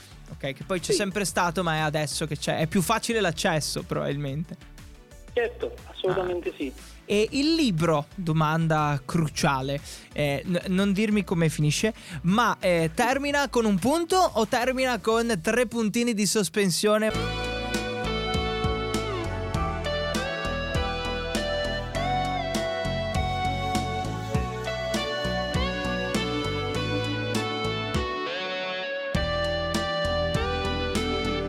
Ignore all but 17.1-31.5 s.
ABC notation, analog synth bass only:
X:1
M:4/4
L:1/16
Q:1/4=100
K:Edor
V:1 name="Analog synth bass" clef=bass
A,,,4- A,,, z A,,,2 A,,,2 A,,,2 A,,,2 F,,,2 | E,,,4- E,,, z E,,,2 E,,,2 E,,,2 E,,,2 E,,,2 | F,,,4- F,,, z F,,,2 F,,,2 F,,,2 F,,,2 A,,,2 | B,,,4- B,,, z B,,,2 B,,,2 B,,,2 B,,,2 G,,,2 |
A,,,4- A,,, z A,,,2 z8 | E,,,4- E,,, z E,,,2 E,,,2 E,,,2 E,,,2 E,,,2 |]